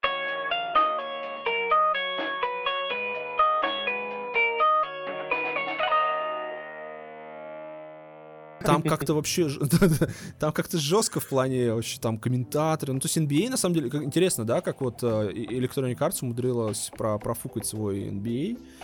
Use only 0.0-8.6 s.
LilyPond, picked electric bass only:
\new Staff \with { instrumentName = "Picked electric bass" } { \clef bass \time 6/8 \key ees \minor \tempo 4. = 83 ees,8 bes,,4 ees,4. | ges,8 r4 ges4. | aes,8 ees,4 aes,4. | ees,8 r4 ees4. |
ees,2.~ | ees,2. | }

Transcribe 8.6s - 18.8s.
там как-то вообще, там как-то жестко в плане вообще там комментаторы, ну то есть NBA на самом деле, как, интересно, да, как вот э, Electronic Arts умудрилась про, профукать свой NBA,